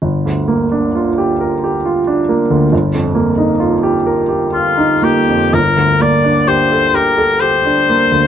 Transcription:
<<
  \new Staff \with { instrumentName = "Oboe" } { \time 3/4 \key g \minor \tempo 4 = 65 r2. | r2 f'8 g'8 | bes'8 d''8 c''8 bes'8 c''4 | }
  \new Staff \with { instrumentName = "Grand piano" } { \time 3/4 \key g \minor g,,16 d,16 bes16 d'16 f'16 g'16 bes'16 g'16 f'16 d'16 bes16 d,16 | g,,16 f,16 bes16 ees'16 f'16 g'16 bes'16 g'16 f'16 ees'16 bes16 f,16 | g,,16 d,16 bes16 d'16 g'16 a'16 g'16 a'16 g'16 d'16 bes16 d,16 | }
>>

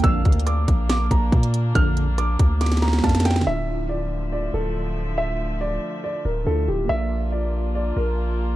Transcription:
<<
  \new Staff \with { instrumentName = "Grand piano" } { \time 4/4 \key d \minor \tempo 4 = 140 e'''4 d'''4 d'''8 bes''4. | f'''4 d'''4 d'''8 bes''8 a''8 g''8 | e''4 d''4 d''8 a'4. | e''4 d''4 d''8 bes'8 a'8 g'8 |
e''4 d''4 d''8 bes'4. | }
  \new Staff \with { instrumentName = "Synth keys" } { \time 4/4 \key d \minor <bes bes' d'' f''>1~ | <bes bes' d'' f''>2. <bes bes' d'' f''>4 | <d d' e' f'>1~ | <d d' e' f'>2. <d d' e' f'>4 |
<bes f' bes' d''>1 | }
  \new Staff \with { instrumentName = "String section" } { \time 4/4 \key d \minor <bes d'>1~ | <bes d'>1 | <d f a e''>1~ | <d f a e''>1 |
<bes d' f'>1 | }
  \new Staff \with { instrumentName = "Analog polysynth" } { \clef bass \time 4/4 \key d \minor <bes,, f, d>8. r2. r16 | <bes,, f, d>8. r2. r16 | r1 | r1 |
r1 | }
  \new Staff \with { instrumentName = "808-style bass" } { \clef bass \time 4/4 \key d \minor bes,,8 d,4 bes,,4 bes,,8 bes,4 | bes,,4. d,4. f,4 | d,,2~ d,,8 d,,4.~ | d,,4. r4 d,,8 d,8 d,,8 |
bes,,2~ bes,,8 bes,,4. | }
  \new DrumStaff \with { instrumentName = "Drums" } \drummode { \time 4/4 \tuplet 3/2 { <hh bd>16 r16 r16 <hh bd>16 hh16 hh16 } <hh ss>8 <hh bd>8 <hh sn>8 <hh bd>8 <hh bd>16 hh16 hh8 | <hh bd>8 hh8 <hh ss>8 <hh bd>8 <hh sn>32 <hh sn>32 <hh sn>32 <hh sn>32 sn32 sn32 sn32 sn32 <hh bd sn>32 <hh sn>32 <hh sn>32 <hh sn>32 <hh sn>32 sn32 sn32 sn32 | r4 r4 r4 r4 | r4 r4 r4 r4 |
r4 r4 r4 r4 | }
>>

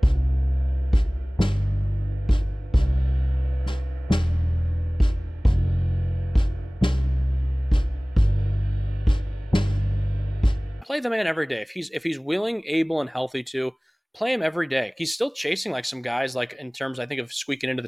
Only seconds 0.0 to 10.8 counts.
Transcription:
<<
  \new Staff \with { instrumentName = "Fingered electric bass" } { \clef bass \time 6/8 \key c \major \tempo 4. = 44 c,4. g,,4. | c,4. e,,4. | f,,4. c,4. | g,,4. g,,4. | }
  \new DrumStaff \with { instrumentName = "Drums" } \drummode { \time 6/8 <bd cymr>8 cymr8 <bd cymr>8 <cymr sn>8 cymr8 <bd cymr>8 | <bd cymr>8 cymr8 <cymr sn>8 <cymr sn>8 cymr8 <bd cymr>8 | <bd cymr>8 cymr8 <bd cymr>8 <cymr sn>8 cymr8 <bd cymr>8 | <bd cymr>8 cymr8 <bd cymr>8 <cymr sn>8 cymr8 <bd cymr>8 | }
>>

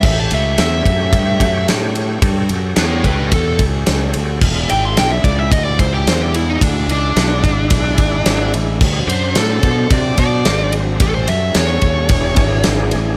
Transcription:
<<
  \new Staff \with { instrumentName = "Lead electric guitar" } { \time 4/4 \key e \dorian \tempo 4 = 109 e''16 a''16 e''8 e''2 r4 | r4 <e' cis''>8 <g' b'>8 a'8 r4. | r8 g''16 c'''16 g''16 e''16 d''16 e''16 dis''16 d''16 c''16 g'16 c''16 g'16 e'16 dis'16 | d'8 d'2. r8 |
r8 c''8 a'4 d''8 d''4 r8 | a'16 c''16 e''8 cis''2 r4 | }
  \new Staff \with { instrumentName = "Tonewheel organ" } { \time 4/4 \key e \dorian <a g' cis''>1 | <g' a' cis''>1 | \tuplet 3/2 { <a f' dis''>8 <gis e' d''>4~ } <gis e' d''>2. | <gis d' e'>1 |
\tuplet 3/2 { <g dis' cis''>8 <fis d' c''>4~ } <fis d' c''>2. | <g cis' a'>2 <e d' gis'>2 | }
  \new Staff \with { instrumentName = "Fingered electric bass" } { \clef bass \time 4/4 \key e \dorian a,,8 cis,8 e,8 fis,8 g,8 fis,8 a,4 | g,8 fis,8 e,8 cis,8 e,8 cis,8 cis,8 d,8 | e,,8 gis,,8 b,,8 cis,8 d,8 cis,8 e,4 | d,8 cis,8 b,,8 gis,,8 b,,8 gis,,8 gis,,8 a,,8 |
d,8 fis,8 a,8 b,8 c8 b,8 gis,,4 | a,,8 fis,8 e,8 dis,8 e,,8 gis,,8 gis,,8 a,,8 | }
  \new DrumStaff \with { instrumentName = "Drums" } \drummode { \time 4/4 <cymc bd>8 cymr8 <cymr sn>8 <bd cymr>8 <bd cymr>8 <bd cymr>8 <cymr sn>8 cymr8 | <bd cymr>8 cymr8 <cymr sn>8 <bd cymr>8 <bd cymr>8 <bd cymr>8 <cymr sn>8 cymr8 | <cymc bd>8 cymr8 <cymr sn>8 <bd cymr>8 <bd cymr>8 <bd cymr>8 <cymr sn>8 cymr8 | <bd cymr>8 cymr8 <cymr sn>8 <bd cymr>8 <bd cymr>8 <bd cymr>8 <cymr sn>8 cymr8 |
<cymc bd>8 cymr8 <cymr sn>8 <bd cymr>8 <bd cymr>8 <bd cymr>8 <cymr sn>8 cymr8 | <bd cymr>8 cymr8 <cymr sn>8 <bd cymr>8 <bd cymr>8 <bd cymr>8 <cymr sn>8 cymr8 | }
>>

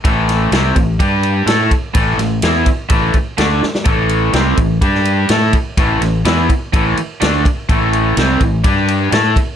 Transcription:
<<
  \new Staff \with { instrumentName = "Overdriven electric guitar" } { \clef bass \time 4/4 \key g \lydian \tempo 4 = 126 <a, e a>4 <c g c'>8 <a, e>8 <g d' g'>4 <a e' a'>8 r8 | <a, e a>8 <a, e>8 <e b e'>8 r8 <a, e a>8 r8 <d a d'>8 r8 | <a, e a>4 <c g c'>8 <a, e>8 <g d' g'>4 <a e' a'>8 r8 | <a, e a>8 <a, e>8 <e b e'>8 r8 <a, e a>8 r8 <d a d'>8 r8 |
<a, e a>4 <c g c'>8 <a, e>8 <g d' g'>4 <a e' a'>8 r8 | }
  \new Staff \with { instrumentName = "Fingered electric bass" } { \clef bass \time 4/4 \key g \lydian a,,4 c,8 a,,8 g,4 a,8 r8 | a,,8 a,,8 e,8 r8 a,,8 r8 d,8 r8 | a,,4 c,8 r8 g,4 a,8 r8 | a,,8 a,,8 e,8 r8 a,,8 r8 d,8 r8 |
a,,4 c,8 a,,8 g,4 a,8 r8 | }
  \new DrumStaff \with { instrumentName = "Drums" } \drummode { \time 4/4 <bd cymr>8 <cymr sn>8 <cymr sn>8 <bd cymr>8 <bd cymr>8 cymr8 <cymr sn>8 <bd cymr>8 | <bd cymr>8 <cymr sn>8 <cymr sn>8 <bd cymr>8 <bd cymr>8 <bd cymr>8 <cymr sn>8 sn16 sn16 | <bd cymr>8 cymr8 <cymr sn>8 <bd cymr>8 <bd cymr>16 sn16 cymr8 <cymr sn>8 <bd cymr>8 | <bd cymr>8 <cymr sn>8 <cymr sn>8 <bd cymr>8 <bd cymr>8 cymr8 <cymr sn>8 <bd cymr>8 |
<bd cymr>8 cymr8 <cymr sn>8 <bd cymr>8 <bd cymr>8 cymr8 <cymr sn>8 <bd cymr>8 | }
>>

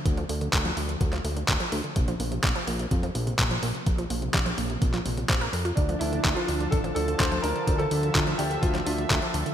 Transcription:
<<
  \new Staff \with { instrumentName = "Grand piano" } { \time 4/4 \key d \minor \tempo 4 = 126 r1 | r1 | r1 | d'8 e'8. f'8. a'8 a'8 c''8 bes'8~ |
bes'16 a'8. f'8 g'8 f'8 f'4 r8 | }
  \new Staff \with { instrumentName = "Analog synth pad" } { \time 4/4 \key d \minor << { r1 | r1 | r1 | <d f a''>1~ |
<d f a''>1 | } \\ { r1 | r1 | r1 | d'1 |
e''1 | } >> }
  \new Staff \with { instrumentName = "Synth arpeggio sound" } { \clef bass \time 4/4 \key d \minor d16 f16 a16 d16 d16 f16 a16 d16 d16 f16 a16 d16 d16 f16 a16 d16 | c16 f16 bes16 c16 c16 f16 bes16 c16 c16 f16 bes16 c16 c16 f16 bes16 c16 | c16 f16 bes16 c16 c16 f16 bes16 c16 c16 f16 c16 c16 c''16 bes'16 bes'16 f'16 | d16 f16 d'16 d16 d16 f16 d'16 d16 d16 f16 d'16 d16 d16 f16 d'16 d16 |
d16 f16 d'16 d16 d16 f16 d'16 d16 d16 f16 d'16 d16 d16 f16 d'16 d16 | }
  \new Staff \with { instrumentName = "Analog synth bass" } { \clef bass \time 4/4 \key d \minor d,8 d,8 d,8 d,8 d,8 d,8 d,8 d,8 | bes,,8 bes,,8 bes,,8 bes,,8 f,8 bes,,8 bes,,8 bes,,8 | bes,,8 bes,,8 bes,,8 bes,,8 bes,,8 bes,,8 bes,,8 f,8 | d,8 d,8 d,8 d,8 a,,8 d,8 d,8 d,8 |
d,8 d,8 d,8 d,8 d,8 d,8 d,8 d,8 | }
  \new DrumStaff \with { instrumentName = "Drums" } \drummode { \time 4/4 <hh bd>16 hh16 hho16 hh16 <hc hh bd>16 hh16 hho16 hh16 <hh bd>16 <hc hh>16 hho16 hh16 <hc hh bd>16 hh16 hho16 hh16 | <hh bd>16 hh16 hho16 hh16 <hc hh bd>16 hh16 hho16 hh16 <hh bd>16 hh16 hho16 hh16 <hc hh bd>16 hh16 hho16 hh16 | <hh bd>16 hh16 hho16 hh16 <hc hh bd>16 hh16 hho16 hh16 <hh bd>16 <hc hh>16 hho16 hh16 <hc hh bd>16 hh16 hho16 hh16 | <hh bd>16 hh16 hho16 hh16 <hc hh bd>16 hh16 hho16 hh16 <hh bd>16 hh16 hho16 hh16 <hc hh bd>16 hh16 hho16 hh16 |
<hh bd>16 hh16 hho16 hh16 <hc hh bd>16 hh16 hho16 hh16 <hh bd>16 <hc hh>16 hho16 hh16 <hc hh bd>16 hh16 hho16 hh16 | }
>>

